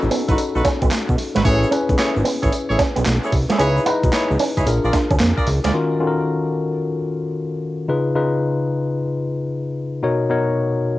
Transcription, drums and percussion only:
0.02 shaker soft
0.11 open hi-hat medium
0.11 tambourine medium
0.28 kick medium
0.28 closed hi-hat medium
0.28 shaker medium
0.38 closed hi-hat medium
0.38 tambourine medium
0.38 shaker medium
0.55 shaker soft
0.65 kick loud
0.65 snare medium
0.65 closed hi-hat medium
0.65 tambourine medium
0.65 shaker medium
0.82 kick loud
0.82 closed hi-hat medium
0.82 shaker medium
0.91 snare loud
0.91 clap medium
0.91 closed hi-hat medium
0.91 tambourine loud
0.91 shaker medium
1.09 kick medium
1.09 shaker soft
1.18 open hi-hat medium
1.18 tambourine medium
1.35 snare medium
1.35 closed hi-hat medium
1.35 shaker soft
1.45 kick loud
1.45 closed hi-hat medium
1.45 shaker medium
1.63 shaker medium
1.72 closed hi-hat medium
1.72 tambourine medium
1.89 kick loud
1.89 closed hi-hat medium
1.89 shaker medium
1.99 snare loud
1.99 clap medium
1.99 closed hi-hat medium
1.99 tambourine medium
1.99 shaker medium
2.17 shaker soft
2.25 open hi-hat medium
2.25 tambourine medium
2.43 kick loud
2.43 closed hi-hat medium
2.43 shaker medium
2.52 closed hi-hat medium
2.52 tambourine medium
2.52 shaker medium
2.71 shaker soft
2.79 kick medium
2.79 snare medium
2.79 closed hi-hat medium
2.79 tambourine medium
2.79 shaker medium
2.96 closed hi-hat soft
2.96 shaker medium
3.06 snare loud
3.06 clap loud
3.06 closed hi-hat medium
3.06 tambourine loud
3.06 shaker medium
3.24 shaker medium
3.32 kick loud
3.32 open hi-hat medium
3.32 tambourine medium
3.50 snare medium
3.50 closed hi-hat medium
3.50 shaker soft
3.59 closed hi-hat medium
3.59 shaker medium
3.77 shaker medium
3.86 closed hi-hat medium
3.86 tambourine medium
4.03 kick loud
4.03 closed hi-hat medium
4.03 shaker medium
4.13 snare loud
4.13 clap loud
4.13 closed hi-hat medium
4.13 tambourine medium
4.13 shaker medium
4.31 shaker soft
4.39 open hi-hat medium
4.39 tambourine medium
4.57 kick medium
4.57 closed hi-hat medium
4.57 shaker medium
4.67 closed hi-hat medium
4.67 tambourine medium
4.67 shaker medium
4.84 shaker soft
4.93 kick loud
4.93 snare medium
4.93 closed hi-hat medium
4.93 tambourine medium
4.93 shaker medium
5.11 kick loud
5.11 closed hi-hat soft
5.11 shaker medium
5.20 snare loud
5.20 clap loud
5.20 closed hi-hat medium
5.20 tambourine loud
5.20 shaker medium
5.38 kick medium
5.38 shaker medium
5.47 open hi-hat medium
5.47 tambourine medium
5.64 snare medium
5.64 closed hi-hat medium
5.64 shaker soft

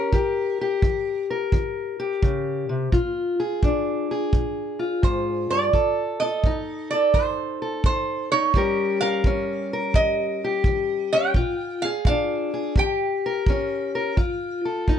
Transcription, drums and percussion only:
0.13 kick medium
0.82 kick medium
1.52 kick medium
2.23 kick medium
2.92 kick medium
3.63 kick medium
4.33 kick medium
5.03 kick medium
5.73 kick medium
6.44 kick medium
7.14 kick medium
7.84 kick medium
8.54 kick medium
9.24 kick medium
9.94 kick medium
10.64 kick medium
11.34 kick medium
12.05 kick medium
12.76 kick medium
13.46 kick medium
14.17 kick medium
14.88 kick medium

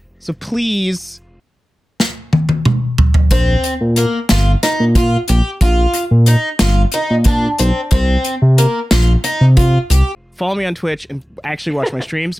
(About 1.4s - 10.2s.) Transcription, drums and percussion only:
2.00 snare medium
2.33 high tom medium
2.49 high tom medium
2.65 mid tom medium
2.98 floor tom medium
3.14 floor tom medium
3.31 kick medium
3.31 closed hi-hat medium
3.64 closed hi-hat medium
3.96 closed hi-hat medium
4.29 snare medium
4.29 closed hi-hat medium
4.63 snare soft
4.63 closed hi-hat medium
4.95 kick medium
4.95 closed hi-hat medium
5.28 closed hi-hat medium
5.61 kick medium
5.61 closed hi-hat medium
5.94 closed hi-hat medium
6.26 closed hi-hat medium
6.59 snare loud
6.59 closed hi-hat medium
6.92 closed hi-hat soft
7.24 kick medium
7.24 closed hi-hat medium
7.58 closed hi-hat medium
7.91 kick medium
7.91 closed hi-hat medium
8.24 closed hi-hat soft
8.58 closed hi-hat medium
8.91 snare medium
8.91 closed hi-hat medium
9.24 closed hi-hat medium
9.57 kick medium
9.57 closed hi-hat medium
9.91 closed hi-hat medium

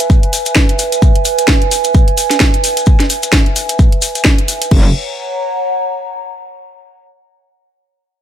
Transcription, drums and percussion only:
0.00 closed hi-hat medium
0.10 kick loud
0.10 shekere soft
0.23 closed hi-hat soft
0.33 open hi-hat medium
0.33 shekere medium
0.46 closed hi-hat medium
0.46 shekere soft
0.55 kick loud
0.55 snare loud
0.55 shekere soft
0.69 closed hi-hat soft
0.79 open hi-hat loud
0.79 shekere medium
0.92 closed hi-hat medium
0.92 shekere soft
1.02 kick loud
1.02 shekere soft
1.16 closed hi-hat medium
1.25 open hi-hat loud
1.25 shekere medium
1.38 closed hi-hat medium
1.38 shekere soft
1.47 kick loud
1.47 snare loud
1.47 shekere soft
1.62 closed hi-hat soft
1.71 open hi-hat loud
1.71 shekere medium
1.84 closed hi-hat medium
1.84 shekere medium
1.94 kick loud
1.94 shekere soft
2.08 closed hi-hat soft
2.18 open hi-hat loud
2.18 shekere medium
2.30 snare soft
2.30 closed hi-hat medium
2.30 shekere soft
2.40 kick loud
2.40 snare loud
2.40 shekere soft
2.54 closed hi-hat medium
2.64 open hi-hat loud
2.64 shekere medium
2.77 closed hi-hat medium
2.77 shekere soft
2.86 kick loud
2.86 shekere soft
3.00 snare soft
3.00 closed hi-hat medium
3.10 open hi-hat loud
3.10 shekere medium
3.23 closed hi-hat medium
3.23 shekere medium
3.33 kick loud
3.33 snare loud
3.33 open hi-hat medium
3.33 shekere soft
3.46 closed hi-hat soft
3.56 open hi-hat loud
3.56 shekere medium
3.69 closed hi-hat medium
3.69 shekere soft
3.79 kick loud
3.79 shekere soft
3.92 closed hi-hat soft
4.02 open hi-hat loud
4.02 shekere medium
4.15 closed hi-hat medium
4.15 shekere soft
4.25 kick loud
4.25 snare loud
4.25 shekere soft
4.38 closed hi-hat medium
4.48 open hi-hat loud
4.48 shekere medium
4.62 closed hi-hat medium
4.62 shekere soft
4.71 kick loud
4.71 crash medium

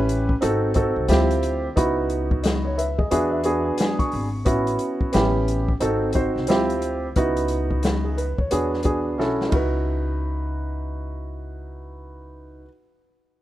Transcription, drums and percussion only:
0.09 closed hi-hat medium
0.29 kick medium
0.42 closed hi-hat medium
0.74 kick medium
0.74 closed hi-hat medium
1.08 snare loud
1.08 closed hi-hat medium
1.31 closed hi-hat soft
1.43 closed hi-hat medium
1.77 kick loud
1.77 closed hi-hat medium
2.10 closed hi-hat medium
2.31 kick medium
2.44 snare loud
2.44 closed hi-hat medium
2.79 closed hi-hat medium
2.99 kick medium
3.11 closed hi-hat medium
3.44 closed hi-hat medium
3.78 snare medium
3.78 closed hi-hat medium
3.99 kick medium
3.99 closed hi-hat soft
4.12 open hi-hat soft
4.46 kick medium
4.46 closed hi-hat medium
4.67 closed hi-hat soft
4.79 closed hi-hat medium
5.01 kick medium
5.13 snare medium
5.13 closed hi-hat medium
5.48 closed hi-hat medium
5.68 kick medium
5.81 closed hi-hat medium
6.13 kick medium
6.13 closed hi-hat medium
6.37 snare soft
6.47 snare loud
6.47 closed hi-hat medium
6.70 closed hi-hat soft
6.82 closed hi-hat medium
7.16 kick medium
7.16 closed hi-hat medium
7.37 closed hi-hat soft
7.48 closed hi-hat medium
7.71 kick medium
7.83 snare medium
7.83 closed hi-hat medium
8.18 closed hi-hat medium
8.38 kick medium
8.51 closed hi-hat medium
8.74 snare soft
8.83 kick medium
8.83 closed hi-hat medium
9.20 snare soft
9.41 snare medium
9.52 kick medium
9.52 ride medium

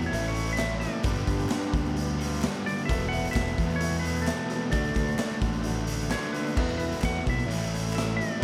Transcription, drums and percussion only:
0.02 closed hi-hat medium
0.13 closed hi-hat loud
0.24 closed hi-hat medium
0.35 closed hi-hat medium
0.46 closed hi-hat soft
0.58 snare loud
0.58 clap loud
0.58 closed hi-hat loud
0.81 snare soft
0.81 closed hi-hat medium
1.03 kick loud
1.03 closed hi-hat loud
1.16 closed hi-hat soft
1.27 kick medium
1.27 closed hi-hat medium
1.39 closed hi-hat soft
1.49 snare loud
1.49 clap loud
1.49 closed hi-hat loud
1.63 closed hi-hat soft
1.74 kick medium
1.74 closed hi-hat medium
1.85 closed hi-hat soft
1.97 closed hi-hat medium
2.21 closed hi-hat medium
2.33 closed hi-hat soft
2.41 snare loud
2.41 clap medium
2.41 closed hi-hat loud
2.54 closed hi-hat soft
2.67 snare soft
2.67 closed hi-hat medium
2.78 closed hi-hat soft
2.89 kick loud
2.89 closed hi-hat loud
3.02 closed hi-hat soft
3.13 closed hi-hat medium
3.25 closed hi-hat medium
3.34 kick medium
3.34 snare loud
3.34 clap loud
3.34 closed hi-hat loud
3.48 closed hi-hat soft
3.58 kick medium
3.58 closed hi-hat medium
3.70 closed hi-hat medium
3.80 closed hi-hat loud
3.93 closed hi-hat medium
4.04 closed hi-hat medium
4.16 closed hi-hat soft
4.27 snare loud
4.27 clap medium
4.27 closed hi-hat loud
4.50 snare soft
4.50 closed hi-hat medium
4.72 kick loud
4.72 closed hi-hat loud
4.84 closed hi-hat soft
4.95 kick medium
4.95 clap medium
4.95 closed hi-hat medium
5.08 closed hi-hat soft
5.18 snare loud
5.18 clap loud
5.18 closed hi-hat loud
5.31 closed hi-hat soft
5.42 kick medium
5.42 closed hi-hat medium
5.53 closed hi-hat soft
5.63 closed hi-hat loud
5.87 closed hi-hat medium
5.99 closed hi-hat soft
6.10 snare loud
6.10 clap medium
6.10 closed hi-hat medium
6.22 closed hi-hat soft
6.34 snare soft
6.34 closed hi-hat medium
6.47 closed hi-hat soft
6.57 kick loud
6.57 crash loud
6.69 closed hi-hat soft
6.79 closed hi-hat medium
6.92 closed hi-hat soft
7.02 kick medium
7.02 snare loud
7.02 clap medium
7.02 closed hi-hat loud
7.15 closed hi-hat soft
7.27 kick medium
7.27 closed hi-hat medium
7.39 closed hi-hat soft
7.51 closed hi-hat loud
7.63 closed hi-hat medium
7.74 closed hi-hat medium
7.87 closed hi-hat soft
7.93 clap medium
7.98 snare loud
7.98 closed hi-hat loud
8.21 closed hi-hat medium

